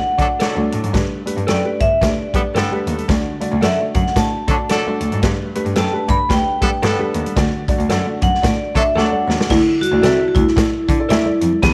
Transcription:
Already playing: upright piano A3 D4 F#4 D5, vibraphone F#5
0.18 cello D3, horn section F#3 D4 A4, upright piano A3 D4 F#4 D5, kick, closed hi-hat
0.40 horn section F#3 D4 A4, clean electric guitar A4 D5 F#5, snare, closed hi-hat
0.55 cello D2, upright piano A3 D4 F#4 D5, high conga
0.72 cello A2, closed hi-hat, muted conga
0.84 cello G#2, closed hi-hat, high conga
0.93 upright piano G2 A3 D4 G4 B4, cello G2, kick, snare, closed hi-hat, low conga
1.26 upright piano A3 D4 G4 B4, closed hi-hat, high conga
1.37 cello G2, closed hi-hat
1.47 cello F#2, clean electric guitar A4 B4 G5, vibraphone D5, snare, closed hi-hat
1.65 upright piano A3 D4 G4 B4
1.80 cello G2, vibraphone E5, kick, closed hi-hat, high conga, low conga
2.02 cello D2, upright piano A3 D4 G4 B4, vibraphone D5, kick, snare, closed hi-hat, muted conga, low conga
2.33 horn section D3 B3 A4, cello G3, upright piano A3 D4 G4 B4, kick, closed hi-hat, muted conga
2.54 cello G2, horn section D3 B3 A4, clean electric guitar A4 B4 G5, snare, closed hi-hat, muted conga
2.71 upright piano A3 D4 G4 B4, high conga
2.87 cello D#2, closed hi-hat, muted conga
2.98 closed hi-hat, high conga
3.09 cello D2, upright piano D3 A3 D4 F#4 D5, kick, snare, closed hi-hat, low conga
3.40 upright piano A3 D4 F#4 D5, closed hi-hat, muted conga, high conga
3.52 cello D2
3.62 cello F#2, clean electric guitar A4 D5 F#5, vibraphone E5, snare, closed hi-hat
3.79 upright piano A3 D4 F#4 D5
3.94 cello F#2, vibraphone F#5, kick, closed hi-hat, high conga, low conga
4.07 snare
4.16 cello A2, upright piano A3 D4 F#4 D5, vibraphone A5, kick, snare, closed hi-hat, muted conga, low conga
4.48 cello D3, horn section F#3 D4 A4, upright piano A3 D4 F#4 D5, kick, closed hi-hat, muted conga
4.69 horn section F#3 D4 A4, clean electric guitar A4 D5 F#5, snare, closed hi-hat, muted conga
4.87 upright piano A3 D4 F#4 D5, high conga
5.01 cello D2, closed hi-hat, muted conga
5.12 cello G#2, closed hi-hat, high conga
5.23 cello G2, upright piano G2 A3 D4 G4 B4, kick, snare, closed hi-hat, muted conga, low conga
5.55 upright piano A3 D4 G4 B4, closed hi-hat, high conga
5.66 cello G2, closed hi-hat
5.76 cello F#2, clean electric guitar A4 B4 G5, vibraphone A5, snare, closed hi-hat
5.93 upright piano A3 D4 G4 B4
6.08 cello G2, vibraphone B5, kick, closed hi-hat, muted conga, high conga, low conga
6.30 cello D2, upright piano A3 D4 G4 B4, vibraphone G5, kick, snare, closed hi-hat, muted conga, low conga
6.61 horn section D3 B3 A4, cello G3, upright piano A3 D4 G4 B4, kick, closed hi-hat, muted conga
6.82 cello G2, horn section D3 B3 A4, clean electric guitar A4 B4 G5, snare, closed hi-hat, muted conga
6.99 upright piano A3 D4 G4 B4, high conga
7.14 cello D#2, closed hi-hat
7.26 closed hi-hat, high conga
7.36 cello D2, upright piano D3 A3 D4 F#4 D5, kick, snare, closed hi-hat, muted conga, low conga
7.68 upright piano A3 D4 F#4 D5, kick, closed hi-hat, muted conga, high conga
7.79 cello D2, closed hi-hat
7.89 cello F#2, clean electric guitar A4 D5 F#5, snare, closed hi-hat
8.06 upright piano A3 D4 F#4 D5
8.22 cello F#2, vibraphone F#5, kick, closed hi-hat, high conga, low conga
8.35 snare
8.42 cello A2, upright piano A3 D4 F#4 D5, vibraphone D5, kick, snare, closed hi-hat, muted conga, low conga
8.75 cello D3, horn section F#3 D4 A4, upright piano A3 D4 F#4 D5, vibraphone E5, kick, closed hi-hat, muted conga
8.95 cello D2, horn section F#3 D4 A4, clean electric guitar A4 D5 F#5, vibraphone F#5, snare, muted conga
9.11 upright piano A3 D4 F#4 D5, high conga
9.28 cello D#2, snare, muted conga
9.40 snare, high conga
9.49 cello D2, upright piano D3 E4 A4 D5, vibraphone E4, kick, snare, crash, muted conga, low conga
9.81 vibraphone F#4, closed hi-hat, muted conga, high conga
9.92 cello D2, upright piano E4 A4 D5
10.02 cello C2, clean electric guitar A4 D5 E5, snare, closed hi-hat, muted conga, high conga
10.19 upright piano E4 A4 E5
10.28 vibraphone F#4
10.35 cello D2, vibraphone E4, kick, closed hi-hat, muted conga, high conga, low conga
10.48 snare
10.56 cello A2, upright piano E4 A4 D5, kick, snare, closed hi-hat
10.88 cello D3, kick, closed hi-hat, muted conga
10.99 upright piano E4 A4 D5
11.09 cello D2, vibraphone E4, clean electric guitar A4 D5 E5, snare, closed hi-hat, muted conga
11.26 upright piano E4 A4 D5, high conga
11.41 cello F2, closed hi-hat
11.53 high conga
11.62 cello E2, upright piano E3 E4 G4 B4, vibraphone B3, kick, snare, closed hi-hat, low conga

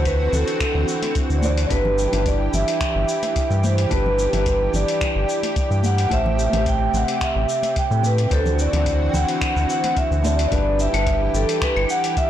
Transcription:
Already playing: analog synth bass D2, nylon-string guitar D3 D4 F#4 C5, analog synth pad E3 C4 F#4
0.05 vibraphone B4, kick, closed hi-hat, cabasa
0.33 analog synth bass D2, vibraphone A4, low conga, cabasa
0.48 closed hi-hat, cabasa
0.60 finger snap, kick, closed hi-hat, cabasa
0.75 analog synth bass D2
0.88 cabasa
1.02 closed hi-hat, high conga, cabasa
1.15 kick, closed hi-hat, cabasa
1.30 analog synth bass D2, cabasa
1.38 nylon-string guitar D3 D4, vibraphone D5
1.42 nylon-string guitar E4 F#4 D5, vibraphone C5, high conga, cabasa
1.57 closed hi-hat, cabasa
1.69 analog synth bass G1, nylon-string guitar G3 D4 E4 B4, analog synth pad G4, vibraphone B4, kick, closed hi-hat, cabasa
1.85 low conga
1.98 cabasa
2.09 nylon-string guitar G3 D4 E4
2.13 analog synth bass G1, nylon-string guitar B4, closed hi-hat, low conga, cabasa
2.26 vibraphone D5, kick, closed hi-hat, cabasa
2.53 analog synth bass G1, vibraphone E5, low conga, cabasa
2.68 closed hi-hat, cabasa
2.81 finger snap, kick, closed hi-hat, cabasa
2.95 analog synth bass G1
3.09 cabasa
3.23 closed hi-hat, high conga, cabasa
3.36 kick, closed hi-hat, cabasa
3.50 analog synth bass G2, cabasa
3.64 vibraphone C5, high conga, cabasa
3.78 closed hi-hat, cabasa
3.89 analog synth bass G1, nylon-string guitar G3 D4 E4 B4, vibraphone B4, kick, closed hi-hat, cabasa
4.06 low conga
4.19 cabasa
4.29 nylon-string guitar G3 D4 E4
4.33 analog synth bass G1, nylon-string guitar B4, closed hi-hat, low conga, cabasa
4.46 kick, closed hi-hat, cabasa
4.73 analog synth bass G1, vibraphone D5, low conga, cabasa
4.88 closed hi-hat, cabasa
5.01 finger snap, kick, closed hi-hat, cabasa
5.16 analog synth bass G1
5.29 cabasa
5.43 closed hi-hat, high conga, cabasa
5.56 kick, closed hi-hat, cabasa
5.71 analog synth bass G2, cabasa
5.84 vibraphone F#5, high conga, cabasa
5.98 closed hi-hat, cabasa
6.09 analog synth bass A1, analog synth pad C3, nylon-string guitar A3 E4 G4 C5, kick, closed hi-hat, cabasa
6.14 vibraphone E5
6.26 low conga
6.39 cabasa
6.49 analog synth bass A1, nylon-string guitar A3 E4 G4, closed hi-hat, low conga
6.54 nylon-string guitar B4 C5, cabasa
6.66 vibraphone G5, kick, closed hi-hat, cabasa
6.93 analog synth bass A1, vibraphone F#5, low conga, cabasa
7.08 closed hi-hat, cabasa
7.21 vibraphone E5, finger snap, kick, closed hi-hat, cabasa
7.36 analog synth bass A1
7.49 cabasa
7.63 closed hi-hat, high conga, cabasa
7.76 vibraphone G5, kick, closed hi-hat, cabasa
7.91 analog synth bass A2, cabasa
8.03 vibraphone B4, high conga, cabasa
8.18 closed hi-hat, cabasa
8.29 analog synth bass D2, nylon-string guitar D3 D4 F#4 C5, analog synth pad E3 C4 F#4, kick, closed hi-hat, cabasa
8.34 vibraphone A4
8.46 low conga, cabasa
8.59 vibraphone D5, cabasa
8.70 analog synth bass D2, nylon-string guitar D3 D4 E4, closed hi-hat, low conga, cabasa
8.76 nylon-string guitar F#4 C5
8.86 kick, closed hi-hat, cabasa
9.09 vibraphone G5
9.14 analog synth bass D2, vibraphone F#5, low conga, cabasa
9.28 closed hi-hat, cabasa
9.41 finger snap, kick, closed hi-hat, cabasa
9.56 analog synth bass D2, cabasa
9.70 vibraphone F#5, cabasa
9.84 closed hi-hat, high conga, cabasa
9.97 vibraphone E5, kick, closed hi-hat, cabasa
10.11 analog synth bass D2, cabasa
10.22 nylon-string guitar D3 D4 F#4 D5, high conga, cabasa
10.39 closed hi-hat, cabasa
10.49 analog synth bass G1, analog synth pad E3 G4, nylon-string guitar G3 D4 E4 B4, vibraphone D5, kick, closed hi-hat, cabasa
10.80 vibraphone E5, cabasa
10.90 analog synth bass G1, nylon-string guitar G3 D4 E4
10.94 nylon-string guitar A4 B4, closed hi-hat, cabasa, claves
11.07 kick, closed hi-hat, cabasa
11.34 analog synth bass G1, vibraphone A4, cabasa
11.49 closed hi-hat, cabasa
11.62 vibraphone B4, finger snap, kick, closed hi-hat, cabasa
11.76 analog synth bass G1, claves
11.90 vibraphone F#5, cabasa
12.04 closed hi-hat, cabasa
12.17 vibraphone E5, kick, closed hi-hat, cabasa

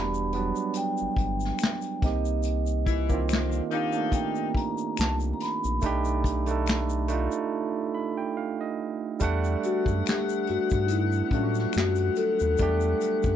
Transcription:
Already playing: analog synth bass E1, tine electric piano G3 B3 D4 F#4 G4, vibraphone B5
0.14 shaker
0.33 tine electric piano G3 B3 D4, closed hi-hat
0.37 tine electric piano F#3
0.56 shaker
0.73 vibraphone G5, closed hi-hat, shaker
0.97 shaker
1.01 analog synth bass G1
1.16 analog synth bass G1, kick, closed hi-hat
1.40 snare, shaker
1.59 finger snap, closed hi-hat, shaker
1.63 snare, clap
1.82 closed hi-hat, shaker
2.02 analog synth bass C2, tine electric piano A#3 C4 D#4, vibraphone D#5, kick, closed hi-hat
2.06 tine electric piano G4, snare
2.25 shaker
2.43 closed hi-hat, shaker
2.67 shaker
2.86 saxophone section E3 E4, kick, closed hi-hat, shaker
3.09 tine electric piano D#3 A#3 C4, kick, shaker
3.14 tine electric piano F4
3.28 saxophone section D3 C4, finger snap, closed hi-hat, shaker
3.33 snare, clap
3.52 shaker
3.71 saxophone section D#3 D#4, tine electric piano A#3 D4 D#4, vibraphone F5, closed hi-hat
3.75 tine electric piano G4
3.93 tine electric piano A#3 D4 D#4, shaker
3.97 tine electric piano A3
4.12 vibraphone G5, kick, closed hi-hat, shaker
4.35 shaker
4.55 vibraphone A#5, kick, closed hi-hat
4.78 shaker
4.97 analog synth bass C2, vibraphone A5, finger snap, snare, closed hi-hat, shaker
5.02 clap
5.20 shaker
5.33 vibraphone A#5
5.40 vibraphone B5, snare, closed hi-hat
5.64 analog synth bass A#1, shaker
5.82 analog synth bass B1, tine electric piano A3 D4 D#4, kick, closed hi-hat, shaker
5.86 tine electric piano G4
6.05 shaker
6.24 kick, closed hi-hat, shaker
6.46 tine electric piano A3 D4 D#4, closed hi-hat, shaker
6.51 tine electric piano A4
6.66 finger snap, snare, closed hi-hat, shaker
6.70 clap
6.89 shaker
7.08 tine electric piano A3 D4 D#4, closed hi-hat, shaker
7.13 tine electric piano F4
7.32 shaker
7.94 tine electric piano B5
8.17 tine electric piano G5
8.37 tine electric piano F5
8.61 tine electric piano D#5
9.20 analog synth bass E2, saxophone section D3 B3 F#5, tine electric piano G3 A3 D4, kick, closed hi-hat, shaker
9.24 tine electric piano F#5
9.44 shaker
9.63 vibraphone F#4, closed hi-hat, shaker
9.86 analog synth bass F#2, kick, shaker
10.05 vibraphone G4, finger snap, snare, closed hi-hat, shaker
10.10 clap
10.29 shaker
10.47 analog synth bass G2, vibraphone F#4, closed hi-hat
10.70 analog synth bass G2, kick, shaker
10.85 vibraphone D#4, closed hi-hat
10.90 vibraphone E4, shaker
11.12 shaker
11.28 vibraphone C#4, kick
11.32 analog synth bass A2, tine electric piano F#3 A3 D4, vibraphone D4, closed hi-hat
11.37 tine electric piano F4
11.43 tine electric piano F#4
11.55 snare, shaker
11.73 analog synth bass F#2, vibraphone F#4, finger snap, closed hi-hat, shaker
11.77 snare, clap
11.96 closed hi-hat, shaker
12.16 vibraphone A4, closed hi-hat, shaker
12.39 analog synth bass D#2, shaker
12.57 analog synth bass E2, tine electric piano G3 A3 D4, kick, closed hi-hat, shaker
12.63 tine electric piano G4
12.81 shaker
13.01 closed hi-hat, shaker
13.23 analog synth bass F#2, kick, shaker

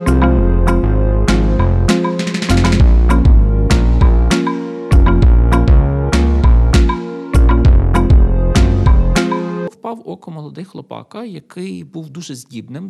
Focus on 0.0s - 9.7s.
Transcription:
Already playing: analog synth pad F3 F4 G#4 C5
0.06 analog synth bass C2, synth pluck C4 F4, cabasa
0.22 synth pluck F3 G#3 C4 F4, high woodblock
0.37 analog synth bass F1
0.67 synth pluck F3 G#3 C4 F4, cabasa, high woodblock
0.83 analog synth bass G#1
1.28 analog synth bass G#1, synth pluck F3 G#3 C4 F4, snare, cabasa
1.59 analog synth bass F1, high woodblock
1.88 synth pluck F3 G#3 C4 F4, snare, cabasa
2.04 high woodblock
2.19 snare
2.27 snare
2.34 snare
2.42 snare
2.49 analog synth bass F1, synth pluck C4 F4, snare, cabasa
2.57 snare
2.64 synth pluck F3 G#3 C4 F4, snare, high woodblock
2.72 snare
2.80 analog synth bass A#1, analog synth pad C#4 A#4, kick
3.09 synth pluck F3 A#3 C#4 F4, cabasa, high woodblock
3.25 analog synth bass G#1, kick
3.70 analog synth bass A#1, synth pluck F3 A#3 C#4 F4, kick, snare, cabasa
4.01 analog synth bass A#1, kick, high woodblock
4.30 synth pluck F3 A#3 C#4 F4, snare, cabasa
4.47 high woodblock
4.91 analog synth bass F1, synth pluck C#4 F4, kick, cabasa
5.06 synth pluck F3 A#3 C#4 F4, high woodblock
5.22 analog synth bass A#1, kick
5.52 synth pluck F3 A#3 C#4 F4, cabasa, high woodblock
5.68 analog synth bass C#2, kick
6.12 analog synth bass C#2, synth pluck F3 A#3 C#4 F4, snare, cabasa
6.44 analog synth bass A#1, kick, high woodblock
6.73 synth pluck F3 A#3 C#4 F4, kick, snare, cabasa
6.89 high woodblock
7.33 analog synth bass A#1, synth pluck C#4 F4, kick, cabasa
7.49 synth pluck F3 A#3 C#4 F4, high woodblock
7.65 analog synth bass F1, analog synth pad F3 F4 G#4 C5, kick
7.94 synth pluck F3 G#3 C4 F4, cabasa, high woodblock
8.10 analog synth bass F1, kick
8.55 analog synth bass F#1, synth pluck F3 G#3 C4 F4, kick, snare, cabasa
8.86 analog synth bass F1, kick, high woodblock
9.15 synth pluck F3 G#3 C4 F4, snare, cabasa
9.31 high woodblock

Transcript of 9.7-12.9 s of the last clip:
впав око молодий хлопака, який був дуже здібним,